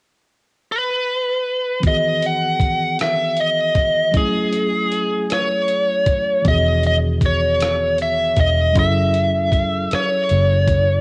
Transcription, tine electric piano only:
1.80 4.11 D#3 soft
1.80 4.09 E3 soft
1.80 4.09 B3 soft
1.86 4.12 F#4 soft
1.86 4.12 G#4 medium
4.11 6.40 F#3 soft
4.11 6.41 C#4 soft
4.11 6.41 E4 soft
4.18 6.44 A3 soft
4.18 6.43 G#4 soft
6.42 8.70 E3 soft
6.42 8.71 B3 soft
6.46 8.72 D#3 soft
6.46 8.73 F#4 soft
6.46 8.74 G#4 medium
8.72 11.01 F#3 medium
8.72 11.01 C#4 soft
8.77 11.01 E4 soft
8.77 11.01 G#4 soft
8.81 11.01 A4 soft

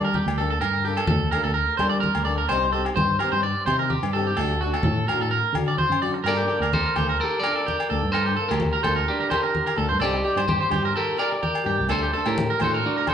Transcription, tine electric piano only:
0.00 0.20 G3 medium
0.26 0.54 D2 medium
0.61 1.00 G2 medium
1.10 1.29 D2 loud
1.45 1.64 D2 medium
1.79 2.08 G3 medium
2.16 2.43 D2 medium
2.49 2.87 C2 medium
2.96 3.15 G2 medium
3.33 3.52 G2 medium
3.67 3.96 C3 medium
4.03 4.31 G2 medium
4.37 4.75 D2 medium
4.83 5.03 A2 medium
5.19 5.39 A2 medium
5.53 5.83 D3 medium
5.89 6.18 F#2 medium
6.24 6.44 G2 medium
6.61 6.80 D2 medium
6.97 7.15 D2 medium
7.90 8.01 D2 medium
8.03 8.11 G2 medium
8.14 8.33 G2 medium
8.51 8.69 D2 medium
8.85 9.04 D2 medium
9.77 9.88 D2 medium
9.91 10.02 G2 medium
10.00 10.20 C2 medium
10.37 10.56 G2 medium
10.72 10.91 G2 medium
11.65 11.76 G2 medium
11.79 11.90 C2 medium
11.89 12.09 D2 medium
12.26 12.45 A2 medium
12.60 12.80 A2 medium

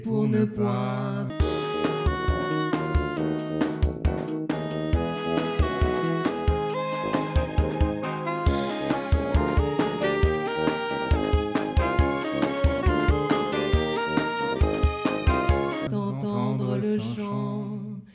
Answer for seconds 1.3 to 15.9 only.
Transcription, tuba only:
1.40 1.59 D#2 loud
1.73 1.92 D#2 loud
2.06 2.15 C#2 medium
2.18 2.27 C2 medium
2.28 2.47 A#1 medium
2.50 2.69 D#3 medium
2.72 2.91 D#2 medium
2.95 3.13 D2 medium
3.16 3.35 D#2 loud
3.49 3.68 D#2 medium
3.82 3.92 B1 medium
3.94 4.03 A1 medium
4.05 4.23 F#1 medium
4.27 4.46 D#3 medium
4.49 4.68 D#2 medium
4.70 4.89 D#2 medium
4.93 5.12 E2 loud
5.25 5.44 E2 medium
5.59 5.69 D#2 medium
5.69 5.79 C#2 medium
5.81 6.00 B1 medium
6.02 6.22 E3 loud
6.25 6.44 E2 medium
7.03 7.22 G#1 loud
7.36 7.45 A#1 medium
7.47 7.56 G#1 medium
7.58 7.77 D#2 medium
7.81 7.99 G#2 medium
8.47 8.65 C#2 loud
8.79 8.98 C#2 medium
9.12 9.22 C2 medium
9.23 9.36 A#1 medium
9.35 9.53 D2 loud
9.57 9.76 D3 loud
9.78 9.97 D2 medium
10.00 10.19 D2 medium
10.23 10.42 D#2 loud
10.56 10.74 D#2 loud
10.90 10.98 C#2 medium
11.00 11.09 C2 medium
11.11 11.29 G#1 loud
11.33 11.51 G#2 medium
11.54 11.73 G#1 medium
11.77 11.95 C2 loud
11.99 12.17 C#2 loud
12.32 12.50 C#2 medium
12.64 12.73 C2 medium
12.76 12.88 A#1 medium
12.86 13.05 D2 loud
13.08 13.27 D3 loud
13.30 13.48 D2 medium
13.52 13.70 D2 loud
13.73 13.92 D#2 loud
14.06 14.25 D#2 loud
14.39 14.49 C#2 medium
14.50 14.60 C2 medium
14.61 14.80 G#1 loud
15.05 15.24 G#1 medium
15.27 15.46 C2 medium
15.49 15.68 C#2 loud
15.81 15.87 C#2 medium

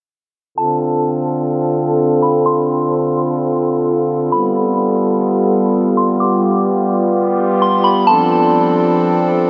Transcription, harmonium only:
0.58 4.29 D3 medium
0.58 4.29 C4 medium
0.58 8.04 F4 medium
0.58 6.17 A4 medium
4.33 8.04 G3 medium
4.33 8.04 B3 medium
6.21 8.06 G4 medium
8.08 9.50 F3 medium
8.08 9.50 C4 medium
8.08 9.50 D4 medium
8.08 9.50 A4 medium

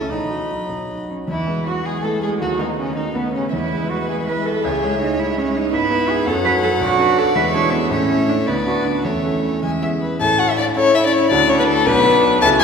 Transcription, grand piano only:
0.00 0.13 C#2 soft
0.00 0.13 A3 soft
0.00 0.13 E4 soft
0.00 0.13 A4 soft
0.10 0.68 B1 soft
0.30 0.62 F#4 soft
0.50 0.81 F#3 soft
0.69 1.27 B1 soft
0.89 1.21 F#4 soft
1.08 1.28 F#3 soft
1.28 1.46 E2 medium
1.47 1.99 G#3 soft
1.47 2.00 E4 soft
1.47 2.00 B4 soft
2.04 2.37 G#3 soft
2.04 2.37 E4 soft
2.04 2.38 B4 soft
2.41 2.59 D#2 medium
2.60 3.11 A3 soft
2.60 3.11 B3 soft
2.60 3.12 B4 soft
3.15 3.49 A3 soft
3.15 3.49 B3 soft
3.15 3.50 B4 soft
3.53 3.71 E2 medium
3.72 4.23 G#3 soft
3.72 4.23 E4 soft
3.72 4.23 B4 medium
4.27 4.60 G#3 soft
4.27 4.61 E4 soft
4.27 4.61 B4 medium
4.65 4.82 C#2 medium
4.83 5.34 G#3 medium
4.83 5.34 E4 soft
4.83 5.34 C#5 medium
5.38 5.69 G#3 medium
5.38 5.70 E4 medium
5.38 5.70 C#5 medium
5.73 5.90 G#2 medium
5.90 6.23 B3 medium
5.90 6.23 E4 medium
5.90 6.23 B4 medium
6.26 6.44 F#2 medium
6.45 6.77 C#4 medium
6.45 6.77 F#4 medium
6.45 6.77 A4 medium
6.80 6.98 B1 medium
6.99 7.32 D4 medium
6.99 7.32 F#4 medium
6.99 7.32 B4 medium
7.36 7.53 E2 medium
7.54 7.87 D4 medium
7.54 7.87 E4 medium
7.54 7.88 G#4 medium
7.91 8.09 A2 medium
8.10 8.43 C#4 soft
8.10 8.44 E4 medium
8.10 8.44 A4 medium
8.47 8.66 D2 medium
8.66 9.01 D4 soft
8.66 9.01 F#4 soft
8.66 9.02 B4 medium
9.05 9.24 E2 medium
9.24 9.59 C#4 soft
9.24 9.59 E4 soft
9.24 9.59 A4 soft
9.63 9.82 E2 soft
9.82 10.17 B3 soft
9.82 10.17 E4 soft
9.82 10.17 G#4 soft
10.21 10.75 A2 medium
10.77 11.28 C#4 medium
10.77 11.28 E4 medium
10.77 11.28 A4 medium
11.31 11.85 D2 medium
11.31 11.83 D4 medium
11.31 11.83 F#4 medium
11.31 11.83 A4 medium
11.86 12.40 B1 loud
11.86 12.37 D4 medium
11.86 12.38 F#4 medium
11.86 12.38 B4 medium
12.42 12.64 C#2 medium
12.42 12.64 C#4 medium
12.42 12.64 E4 medium
12.42 12.64 E5 medium

